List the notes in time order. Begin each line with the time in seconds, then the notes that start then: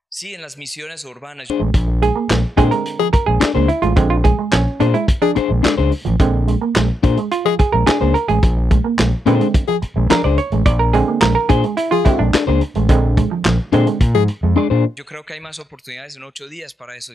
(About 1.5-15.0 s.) Already playing: C5
1.60 A1 G#3
1.74 A#1, kick, closed hi-hat
1.88 muted clean electric guitar stroke
2.02 G#3 G#4, closed hi-hat
2.16 A#3
2.29 A#1 G#3, snare, clap, closed hi-hat
2.57 A#2 D3 G#3 C4 D4 G#4 C5, muted clean electric guitar stroke, kick, closed hi-hat
2.71 G#3 A#4, closed hi-hat
2.86 closed hi-hat
2.99 F3 G#4
3.13 A#4, muted clean electric guitar stroke, muted fingered electric bass stroke, kick, closed hi-hat
3.26 A#1 G#3 G#4
3.40 D4 G#4 D5, muted fingered electric bass stroke, snare, clap, closed hi-hat
3.55 C#2 A#3 D4 G#4 C5
3.68 E4, muted clean electric guitar stroke, closed hi-hat
3.82 A1 G#3 F4, closed hi-hat
3.96 A#1 D3 G#3 C4, kick, closed hi-hat
4.10 F4, muted clean electric guitar stroke
4.24 G#3 G#4, kick, closed hi-hat
4.39 G#3
4.52 A#1 F3 C#4, snare, clap, closed hi-hat
4.80 A#2 D4 G#4 C5, muted clean electric guitar stroke, closed hi-hat
4.94 G#3 E4, closed hi-hat
5.08 kick, closed hi-hat
5.22 F3 D4 G#4
5.35 D4 G#4 C5, muted clean electric guitar stroke, muted fingered electric bass stroke, closed hi-hat
5.49 A#1 G#3
5.63 G#3 D4 G#4 D5, muted fingered electric bass stroke, snare, clap, closed hi-hat
5.77 C#2 D4 G#4 C5
5.91 muted clean electric guitar stroke, open hi-hat
6.05 A1 F3, closed hi-hat
6.19 A#1 D3 G#3 C4, kick, closed hi-hat
6.33 muted clean electric guitar stroke
6.47 G#3, closed hi-hat
6.61 A#3
6.75 A#1 G#3, snare, clap, closed hi-hat
7.03 A#2 D4 G#4 C5, muted clean electric guitar stroke, kick, closed hi-hat
7.17 G#3, closed hi-hat
7.31 F4, closed hi-hat
7.45 F3 G#4
7.59 G#4, muted clean electric guitar stroke, muted fingered electric bass stroke, kick, closed hi-hat
7.72 A#1 G#3 A#4
7.86 D4 G#4 D5, muted fingered electric bass stroke, snare, clap, closed hi-hat
8.01 C#2 A#3 D4 G#4 C5
8.14 A#4, muted clean electric guitar stroke, closed hi-hat
8.28 A1 G#3 G#4, closed hi-hat
8.43 A#1, kick, closed hi-hat
8.57 muted clean electric guitar stroke
8.70 G#3, kick, closed hi-hat
8.84 A#3
8.98 A#1 G#3, snare, clap, closed hi-hat
9.26 A#2 D3 G#3 C4 D4 G#4 C5, muted clean electric guitar stroke, closed hi-hat
9.41 G#3, closed hi-hat
9.54 kick, closed hi-hat
9.68 F3 G#4
9.82 muted clean electric guitar stroke, muted fingered electric bass stroke, closed hi-hat
9.96 A#1 G#3
10.10 F3 D4 G#4 A#4 D5, muted fingered electric bass stroke, snare, clap, closed hi-hat
10.24 C#2 D4 G#4 C5 D5
10.38 C#5, muted clean electric guitar stroke, closed hi-hat
10.52 A1 G#3, closed hi-hat
10.66 A#1 D5, kick, closed hi-hat
10.79 A#4, muted clean electric guitar stroke
10.93 D3 G#3 C4 G#4, closed hi-hat
11.08 A#3
11.21 A#1 G#3 A#4, snare, clap, closed hi-hat
11.35 A#4
11.49 A#2 D4 G#4 C5, muted clean electric guitar stroke, kick, closed hi-hat
11.64 G#3, closed hi-hat
11.77 E4, closed hi-hat
11.91 F3 F4 G#4
12.05 D3 G#3 C4 E4, muted clean electric guitar stroke, muted fingered electric bass stroke, kick, closed hi-hat
12.19 A#1 G#3 D4
12.33 D4 G#4 D5, muted fingered electric bass stroke, snare, clap, closed hi-hat
12.47 C#2 A#3 D4 G#4 C5
12.61 muted clean electric guitar stroke, closed hi-hat
12.75 A1 G#3, closed hi-hat
12.89 A#1 D3 G#3 C4, kick, closed hi-hat
13.03 muted clean electric guitar stroke
13.17 G#3, kick, closed hi-hat
13.31 F3
13.45 A#1 F3, snare, clap, closed hi-hat
13.72 A#2 D3 G#3 C4 D4 G#4 C5, muted clean electric guitar stroke, closed hi-hat
13.87 G#3, closed hi-hat
14.01 A#2, kick, closed hi-hat
14.14 G#2 F3 G#4
14.28 muted clean electric guitar stroke, closed hi-hat
14.43 F2 G#3
14.56 G#3 D4 G#4 D5
14.70 A#2 D4 G#4 C5
14.85 muted clean electric guitar stroke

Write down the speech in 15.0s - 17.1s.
Yo creo que hay más oportunidades en ocho días para eso.